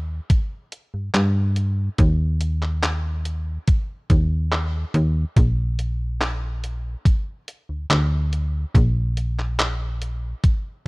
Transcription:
Already playing: D#2
0.30 kick, closed hi-hat
0.72 closed hi-hat
0.94 G2
1.14 G2, clap, closed hi-hat
1.56 closed hi-hat
1.98 D#2, kick, closed hi-hat
2.41 closed hi-hat
2.62 clap
2.83 clap, closed hi-hat
3.25 closed hi-hat
3.67 kick, closed hi-hat
4.10 D#2, kick, closed hi-hat
4.52 clap, closed hi-hat
4.94 D#2, closed hi-hat
5.36 A#1, kick, closed hi-hat
5.79 closed hi-hat
6.21 clap, closed hi-hat
6.64 closed hi-hat
7.06 kick, closed hi-hat
7.48 closed hi-hat
7.69 D2
7.90 D2, clap, closed hi-hat
8.33 closed hi-hat
8.74 A#1, kick, closed hi-hat
9.17 closed hi-hat
9.39 clap
9.59 clap, closed hi-hat
10.02 closed hi-hat
10.44 kick, closed hi-hat

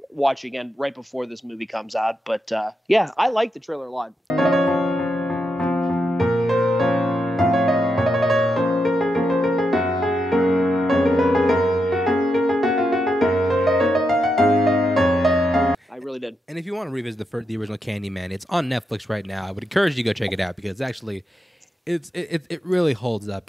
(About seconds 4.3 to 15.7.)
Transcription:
Already playing: D#3 C4 F#4 D#5
4.38 F3 C#4 F4 C#5
4.45 D#5
4.52 C#5
4.68 F3
4.99 F3
5.30 F3
5.60 F3 C4 F4
5.90 F3
6.20 A#2 A#4
6.49 C5
6.80 F3 C#4 F4 C#5
7.39 A2 F3 C4 F4 F5
7.53 C#5
7.68 D#5
7.98 A#2 C#5
8.06 D#5
8.14 C#5
8.22 D#5
8.30 C#5
8.56 F3 A#3 C#4 C5
8.85 A#4
9.01 G#4
9.15 F3 A#3 C#4 A#4
9.30 C5
9.44 A#4
9.58 G#4
9.73 F#2 F#4
10.02 G#4
10.32 F#3 A#3 C#4 A#4
10.90 F2 G#3 B3 C#4 C#5
11.05 A#4
11.19 B4
11.35 G#4
11.49 F#2 A#4
11.92 F#4
12.06 A#3 C#4 G#4
12.34 A#4
12.49 G#4
12.63 A#3 C#4 F#4
12.78 F4
12.92 F#4
13.07 G#4
13.21 F#2 A#4
13.50 C5
13.67 D#5
13.80 A#3 D#4 C#5
13.95 D#5
14.09 F5
14.23 F#5
14.38 G#2 G#3 C4 D#4 F5
14.67 D#5
14.96 F2 C#5
15.25 D#5
15.54 G#3 C#4 G#4 F5

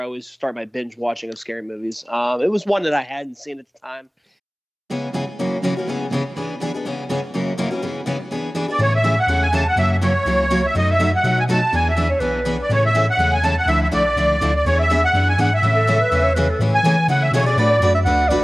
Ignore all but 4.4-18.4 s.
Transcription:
4.90 C#3 E3 G#3 B3 C#4 E4 G#4
5.14 C#3 E3 G#3 B3 C#4 E4 G#4
5.39 F#2 C#3 E3 F#3 A#3 C#4 E4 F#4 A#4
5.62 F#2 C#3 E3 F#3 A#3 C#4 E4 F#4 A#4
5.77 E3 A#3 C#4 F#4
5.87 C#3 E3 G#3 B3 C#4 E4 G#4
6.11 C#3 E3 G#3 B3 C#4 E4 G#4
6.36 E3 B3 D4 G#4 B4
6.61 E3 B3 D4 G#4 B4
6.74 B3 D4 G#4
6.85 C#3 E3 G#3 B3 C#4 E4 G#4
7.09 C#3 E3 G#3 B3 C#4 E4 G#4
7.34 F#2 C#3 E3 F#3 A#3 C#4 E4 F#4 A#4
7.58 F#2 C#3 E3 F#3 A#3 C#4 E4 F#4 A#4
7.71 E3 A#3 C#4 F#4
7.82 C#3 E3 G#3 B3 C#4 E4 G#4
8.06 C#3 E3 G#3 B3 C#4 E4 G#4
8.31 E3 B3 D4 G#4 B4
8.55 E3 B3 D4 G#4 B4
8.68 B3 D4 G#4 D5
8.78 A2 C#3 E3 G#3 A3 C#4 E4 G#4 A4 C#5
8.95 E5
9.04 C#3 E3 G#3 A3 C#4 E4 G#4 A4
9.19 F#5
9.27 E2 C#3 E3 G#3 A3 C#4 E4 G#4 A4
9.42 G#5
9.53 C#3 E3 G#3 A3 C#4 E4 G#4 A4 A5
9.68 F#5
9.76 F#2 C#3 E3 F#3 A#3 C#4 E4 F#4 A#4 E5
9.92 E5
10.02 C#3 E3 F#3 A#3 C#4 E4 F#4 A#4 C#5
10.25 C#2 C#3 E3 F#3 A#3 C#4 E4 F#4 A#4
10.50 C#3 E3 F#3 A#3 C#4 E4 F#4 A#4
10.66 E5
10.74 F#2 B2 F#3 A3 B3 D#4 F#4 A4 D#5
10.90 E5
10.99 B2 F#3 A3 B3 D#4 F#4 A4
11.15 F#5
11.24 B2 F#3 A3 B3 D#4 F#4 A4
11.40 G#5
11.49 B2 F#3 A3 B3 D#4 F#4 A4 A5
11.72 E2 E3 B3 D4 G#4 B4 G#5
11.89 E5
11.97 E3 B3 D4 G#4 B4
12.10 C#5
12.20 B1 E3 B3 D4 G#4 B4
12.45 E3 B3 D4 G#4 B4
12.62 D5
12.69 A2 C#3 E3 G#3 A3 C#4 E4 G#4 A4 C#5
12.86 E5
12.95 C#3 E3 G#3 A3 C#4 E4 G#4 A4
13.10 F#5
13.18 E2 C#3 E3 G#3 A3 C#4 E4 G#4 A4
13.33 G#5
13.43 C#3 E3 G#3 A3 C#4 E4 G#4 A4 A5
13.58 F#5
13.66 D2 D3 F3 A3 E4 A4 E5
13.83 E5
13.91 B1 D3 F3 A3 E4 A4 D5
14.16 C#2 D3 F3 A3 E4 A4
14.41 D2 D3 F3 A3 E4 A4
14.56 D5
14.65 E2 E3 B3 D4 G#4 B4 C#5
14.80 E5
14.90 E3 B3 D4 G#4 B4
15.04 F#5
15.13 F#2 E3 B3 D4 G#4 B4
15.29 G#5
15.38 G#2 E3 B3 D4 G#4 B4 F#5
15.54 E5
15.62 A2 C#3 E3 G#3 A3 C#4 E4 G#4 A4
15.76 A4
15.87 C#3 E3 G#3 A3 C#4 E4 G#4 A4
16.00 B4
16.11 E2 C#3 E3 G#3 A3 C#4 E4 G#4 A4
16.24 C#5
16.35 C#3 E3 G#3 A3 C#4 E4 G#4 A4 B4
16.49 A4
16.59 A2 C#3 E3 G#3 A3 C#4 E4 G#4 A4
16.75 G#5
16.83 C#3 E3 G#3 A3 C#4 E4 G#4 A4
17.08 C#3 E3 G#3 A3 C#4 E4 G#4 A4 F#5
17.22 E5
17.31 B2 C#3 E3 G#3 A3 C#4 E4 G#4 A4 C#5
17.46 A3 C#4 G#4 D5
17.56 A2 A3 D4 F#4 B4
17.70 D5
17.80 F#2 A3 D4 F#4 B4
17.94 E5
18.05 D2 A3 D4 F#4 B4 F#5
18.28 A1 A3 D4 F#4 B4 D5

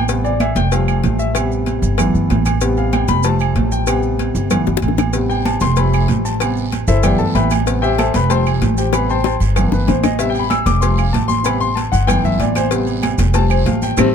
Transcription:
Already playing: A1
0.08 C3 G3 B3, cowbell, high conga, maracas
0.24 D5, high conga, low agogo, maracas
0.40 E5, cowbell, high conga, low agogo, claves, maracas
0.55 F1 G5, cowbell, high conga, maracas
0.72 F3 G3 A3 F5, cowbell, high conga, low agogo, maracas
0.88 high conga, low agogo, claves, maracas
1.04 A1, cowbell, high conga, maracas
1.19 E5, maracas
1.35 C3 G3 B3, cowbell, high conga, low agogo, claves, maracas
1.51 high conga, maracas
1.66 cowbell, high conga, low agogo, maracas
1.82 G1, high conga, low agogo, maracas
1.98 E3 A3 B3, cowbell, high conga, low conga, low agogo, claves, maracas
2.14 G1, high conga, maracas
2.30 A1, cowbell, high conga, low timbale, low agogo, maracas
2.46 cowbell, high conga, low agogo, claves, maracas
2.61 C3 G3 B3, cowbell, high conga, maracas
2.77 F5, high conga, low agogo, maracas
2.93 G5, cowbell, high conga, low agogo, claves, maracas
3.08 F1 B5, cowbell, high conga, maracas
3.23 F3 G3 A3 A5, cowbell, low agogo, maracas
3.39 high conga, low agogo, claves, maracas
3.55 A1, cowbell, high conga, low timbale, maracas
3.72 G5, maracas
3.87 C3 G3 B3, cowbell, high conga, low agogo, claves, maracas
4.03 high conga, maracas
4.19 cowbell, high conga, low agogo, maracas
4.35 G1, high conga, low agogo, maracas
4.50 E3 A3 B3, cowbell, high conga, low conga, low agogo, claves, maracas
4.66 G1, high bongo, high conga, maracas
4.77 high bongo
4.82 A1, cowbell, high conga, low agogo, maracas
4.88 low bongo
4.98 cowbell, low bongo, high conga, low agogo, claves, maracas
5.13 C3 G3 B3, cowbell, high conga, long guiro, maracas
5.30 G5, high conga, low agogo, maracas
5.45 A5, cowbell, high conga, low agogo, short guiro, claves, maracas
5.60 F1 C6, cowbell, high conga, short guiro, maracas
5.76 F3 G3 A3 B5, cowbell, high conga, low agogo, long guiro, maracas
5.93 high conga, low agogo, claves, maracas
6.08 A1, cowbell, high conga, short guiro, maracas
6.25 A5, short guiro, maracas
6.40 C3 G3 B3, cowbell, high conga, low agogo, long guiro, claves, maracas
6.57 high conga, maracas
6.72 cowbell, high conga, low agogo, short guiro, maracas
6.87 G1 E4 A4 C5 E5, low agogo, short guiro, maracas
7.03 E3 A3 B3 G4 D5 E5 G5, cowbell, high conga, low conga, low agogo, long guiro, claves, maracas
7.18 G1 A4 A5, high conga, low conga, maracas
7.35 A1 B4 E5 G5 B5, cowbell, high conga, low agogo, short guiro, maracas
7.50 cowbell, high conga, low agogo, short guiro, claves, maracas
7.66 C3 G3 B3, cowbell, high conga, long guiro, maracas
7.82 G4 C5 E5 G5, low agogo, maracas
7.98 A4 C5 E5 A5, cowbell, high conga, low agogo, short guiro, claves, maracas
8.14 F1 B4 B5, cowbell, high conga, short guiro, maracas
8.29 F3 G3 A3 C5 G5 A5 C6, cowbell, high conga, low agogo, long guiro, maracas
8.46 high conga, low agogo, claves, maracas
8.62 A1, cowbell, high conga, short guiro, maracas
8.77 G4 C5 G5, short guiro, maracas
8.93 C3 G3 B3 B4 B5, cowbell, high bongo, low agogo, long guiro, claves, maracas
9.10 C5 G5 A5 C6, high conga, maracas
9.24 C5 G5 A5 C6, cowbell, high bongo, high conga, low agogo, short guiro, maracas
9.40 G1, high conga, low agogo, short guiro, maracas
9.56 E3 A3 B3, cowbell, high conga, low conga, low agogo, long guiro, claves, maracas
9.69 G1 A#4, low bongo, high conga
9.73 B4, maracas
9.87 A1 C5, cowbell, low bongo, high conga, low agogo, short guiro, maracas
10.03 D#5, cowbell, low bongo, high conga, low agogo, short guiro, claves, maracas
10.19 C3 G3 B3 E5, cowbell, long guiro, maracas
10.30 G5
10.35 high conga, low agogo, maracas
10.39 B5
10.50 E6, cowbell, high conga, low agogo, short guiro, claves, maracas
10.66 F1 D6, cowbell, high conga, short guiro, maracas
10.80 F3 G3 A3 C6, cowbell, high conga, low agogo, long guiro, maracas
10.98 F5, high conga, low agogo, claves, maracas
11.13 A1 A5, cowbell, high conga, short guiro, maracas
11.28 C6, high conga, short guiro, maracas
11.44 C3 G3 B3 B5, cowbell, high conga, low agogo, long guiro, claves, maracas
11.61 C6, high conga, maracas
11.75 A5, cowbell, high conga, low agogo, short guiro, maracas
11.92 G1 F#5, high conga, low agogo, short guiro, maracas
12.07 E3 A3 B3 G5, cowbell, high conga, low conga, low agogo, long guiro, claves, maracas
12.24 G1 E5, high conga, low conga, maracas
12.38 A1 D5, cowbell, high conga, low agogo, short guiro, maracas
12.55 C5, cowbell, high conga, low agogo, short guiro, claves, maracas
12.71 C3 G3 B3, cowbell, high conga, long guiro, maracas
12.87 low agogo, maracas
13.02 cowbell, high conga, low agogo, short guiro, claves, maracas
13.18 F1, cowbell, high conga, short guiro, maracas
13.34 F3 G3 A3 A5, cowbell, high conga, low agogo, long guiro, maracas
13.50 C5, high conga, low agogo, claves, maracas
13.65 A1 F5, cowbell, high conga, short guiro, maracas
13.82 G5, high conga, short guiro, maracas
13.97 A1 G3 A3 C4, cowbell, high conga, high timbale, long guiro, claves, maracas

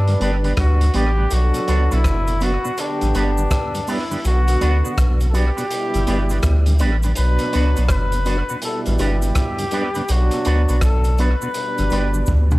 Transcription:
Already playing: G2 G3 D4 B4
0.07 G2 D3, closed hi-hat
0.20 G1 G3 B3 D4 G4 B4, closed hi-hat
0.43 G2 D3 B3 D4 G4 B4, closed hi-hat
0.57 D2 F#4, kick, cross-stick, closed hi-hat
0.80 G2 D3, closed hi-hat
0.94 A1 G3 B3 D4 G4 B4, closed hi-hat
1.17 G2 D3 B3 D4 G4 B4
1.30 B1 F#3 D4 F#4 A4, closed hi-hat, cabasa
1.54 B2, closed hi-hat, cabasa
1.68 C#2 F#3 B3 D4 F#4 B4, closed hi-hat, cabasa
1.91 B1 B2 B3 D4 E4 F#4 B4, closed hi-hat, cabasa
2.04 F#1, kick, cross-stick, closed hi-hat, cabasa
2.27 B2, closed hi-hat, cabasa
2.41 F#3 B3 D4 F#4 B4, closed hi-hat, cabasa
2.64 B2 B3 D4 F#4 B4, cabasa
2.76 D3 B3 D4 G4, closed hi-hat, cabasa
3.01 A1 G2 D3, closed hi-hat, cabasa
3.14 G1 G3 B3 D4 G4 B4, closed hi-hat, cabasa
3.38 G2 D3, cabasa
3.51 kick, cross-stick, closed hi-hat, cabasa
3.75 G2 D3, closed hi-hat, cabasa
3.87 G3 B3 D4 E4 G4 B4, open hi-hat, cabasa
4.11 G2 D3 B3 D4 G4 B4, cabasa
4.23 B1 D3 B3 F#4, closed hi-hat, cabasa
4.27 F#4
4.47 B2, closed hi-hat, cabasa
4.61 D2 F#3 B3 D4 F#4 B4, closed hi-hat, cabasa
4.84 B2 B3 D4 F#4 B4, cabasa
4.98 B1, kick, cross-stick, closed hi-hat, cabasa
5.20 B2, closed hi-hat, cabasa
5.30 F#3 B3 D4 F#4 A4
5.34 D4 G4 B4, closed hi-hat, cabasa
5.57 B2 B3 D4 F#4 B4, closed hi-hat, cabasa
5.71 B2 G3 E4, closed hi-hat, cabasa
5.94 G1 G2 D3, closed hi-hat, cabasa
6.07 G1 G3 B3 D4 G4 B4, closed hi-hat, cabasa
6.29 G2 D3 B3 D4 G4 B4, closed hi-hat, cabasa
6.43 D2, kick, cross-stick, closed hi-hat, cabasa
6.66 G2 D3, closed hi-hat, cabasa
6.79 A1 G3 B3 D4 G4 B4, closed hi-hat, cabasa
7.03 G2 D3 B3 D4 G4 B4, closed hi-hat, cabasa
7.15 B1 B2 F#3 D4 B4, closed hi-hat, cabasa
7.39 B2, closed hi-hat, cabasa
7.53 C#2 F#3 B3 D4 F#4 B4, closed hi-hat, cabasa
7.76 B1 B2 B3 D4 F#4 B4, closed hi-hat, cabasa
7.89 F#1 B4, kick, cross-stick, closed hi-hat, cabasa
8.12 B2, closed hi-hat, cabasa
8.25 F#3 B3 D4 F#4 B4, closed hi-hat, cabasa
8.49 B2 B3 D4 F#4 B4, cabasa
8.61 B2 G3 E4 A4, closed hi-hat, cabasa
8.86 A1 G2 D3, closed hi-hat, cabasa
8.99 G1 G3 B3 D4 G4 B4, closed hi-hat, cabasa
9.22 G2 D3, closed hi-hat, cabasa
9.35 kick, cross-stick, closed hi-hat, cabasa
9.58 G2 D3, closed hi-hat, cabasa
9.71 G3 B3 D4 G4 B4, closed hi-hat, cabasa
9.95 G2 D3 B3 D4 G4 B4, closed hi-hat, cabasa
10.08 B1 B2 F#3 D4 F#4, closed hi-hat, cabasa
10.31 B2, closed hi-hat, cabasa
10.45 D2 F#3 B3 D4 F#4 B4, closed hi-hat, cabasa
10.69 B1 B2 B3 D4 F#4 B4, closed hi-hat, cabasa
10.81 B1 A4, kick, cross-stick, closed hi-hat, cabasa
11.04 B2, closed hi-hat, cabasa
11.18 F#3 B3 D4 F#4 B4, closed hi-hat, cabasa
11.42 B2 B3 D4 F#4 B4, cabasa
11.54 B2 G3 D4, closed hi-hat, cabasa
11.78 G1 G2 D3, closed hi-hat, cabasa
11.90 G1 G3 B3 D4 G4 B4, closed hi-hat, cabasa
12.14 G2 D3, cabasa
12.26 D2, kick, high tom, cabasa
12.51 G2 D3, mid tom, cabasa

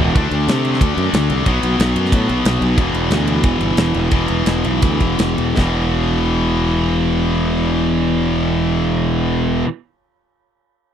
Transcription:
0.00 E1 E2 B2 E3 E4 B4 F#5 G5
0.15 D2 D3 A3 D4, kick, ride
0.31 D2, ride
0.48 C3, snare, ride
0.65 ride
0.74 snare
0.81 D2, kick, ride
0.97 F#2, ride
1.13 D2, snare, ride
1.30 C2, ride
1.46 B1 B2 F#3 B3, kick, ride
1.63 B1, ride
1.79 B1, snare, ride
1.96 F#2, ride
2.05 snare
2.12 A2, kick, ride
2.29 B1, ride
2.45 B1, snare, ride
2.61 B1, ride
2.76 E1 E2 B2 E3, kick, ride
2.94 E1, ride
3.11 D2, snare, ride
3.27 ride
3.43 E1, kick, ride
3.61 G1, ride
3.77 E1, snare, ride
3.94 E1, ride
4.11 E1 E2 B2 E3, kick, ride
4.28 E1, ride
4.46 E1, snare, ride
4.64 B1, ride
4.82 D2, kick, ride
5.00 E1, kick, ride
5.19 E1, snare, ride
5.38 E1, ride
5.56 E1 E2 B2 E3, kick, snare

